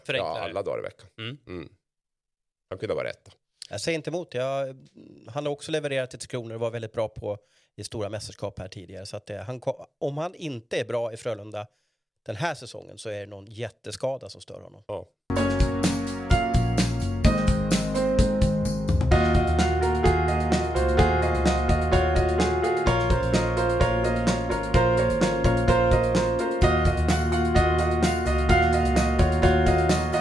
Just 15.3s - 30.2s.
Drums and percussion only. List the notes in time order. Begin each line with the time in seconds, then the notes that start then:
15.36 closed hi-hat, tambourine
15.49 snare
15.59 kick, closed hi-hat, tambourine
15.83 snare, closed hi-hat, tambourine
16.07 closed hi-hat, tambourine
16.30 kick, closed hi-hat, tambourine
16.54 kick, closed hi-hat, tambourine
16.77 snare, closed hi-hat, tambourine
17.00 closed hi-hat, tambourine
17.24 kick, closed hi-hat, tambourine
17.36 snare
17.47 kick, closed hi-hat, tambourine
17.71 snare, closed hi-hat, tambourine
17.95 closed hi-hat, tambourine
18.19 kick, closed hi-hat
18.42 kick, closed hi-hat, tambourine
18.65 high tom, tambourine
18.88 mid tom, tambourine
19.01 floor tom
19.11 kick, crash
19.24 snare
19.34 kick, closed hi-hat
19.47 closed hi-hat
19.59 snare
19.83 closed hi-hat
19.95 closed hi-hat
20.05 kick, closed hi-hat
20.28 closed hi-hat
20.40 closed hi-hat
20.52 snare
20.64 closed hi-hat
20.76 closed hi-hat
20.88 closed hi-hat
20.99 kick, closed hi-hat
21.22 closed hi-hat
21.35 closed hi-hat
21.46 snare
21.57 closed hi-hat
21.69 kick, closed hi-hat
21.81 closed hi-hat
21.93 kick, closed hi-hat
22.16 kick, closed hi-hat
22.29 closed hi-hat
22.40 snare
22.64 closed hi-hat
22.77 closed hi-hat
22.87 kick, closed hi-hat
22.99 snare
23.10 kick, closed hi-hat
23.23 closed hi-hat
23.34 snare
23.57 closed hi-hat
23.69 closed hi-hat
23.81 kick, closed hi-hat
24.04 closed hi-hat
24.16 closed hi-hat
24.27 snare
24.51 closed hi-hat
24.63 closed hi-hat
24.74 kick, closed hi-hat
24.97 closed hi-hat
25.10 closed hi-hat
25.21 snare
25.44 kick, closed hi-hat
25.57 closed hi-hat
25.68 kick, closed hi-hat
25.91 kick, closed hi-hat
26.03 closed hi-hat
26.15 snare
26.26 closed hi-hat
26.39 closed hi-hat
26.51 closed hi-hat
26.61 kick, closed hi-hat, tambourine
26.85 kick, closed hi-hat, tambourine
26.97 closed hi-hat
27.08 snare, tambourine
27.32 closed hi-hat, tambourine
27.45 closed hi-hat
27.56 kick, closed hi-hat, tambourine
27.79 closed hi-hat, tambourine
27.91 closed hi-hat
28.03 snare, tambourine
28.26 closed hi-hat, tambourine
28.38 closed hi-hat
28.49 kick, closed hi-hat, tambourine
28.61 snare
28.72 closed hi-hat, tambourine
28.85 closed hi-hat
28.96 snare, tambourine
29.19 kick, closed hi-hat, tambourine
29.32 closed hi-hat
29.42 kick, closed hi-hat, tambourine
29.66 kick, closed hi-hat, tambourine
29.78 closed hi-hat
29.89 snare, tambourine
30.01 closed hi-hat
30.12 closed hi-hat, tambourine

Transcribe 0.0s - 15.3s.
Förenklar ja alla dagar i veckan. Mm. Mm. Han kunde vara etta. Jag säger inte emot. Jag, han har också levererat till Tre Kronor och var väldigt bra på i stora mästerskap här tidigare. Så att det, han, om han inte är bra i Frölunda den här säsongen så är det någon jätteskada som stör honom. Ja.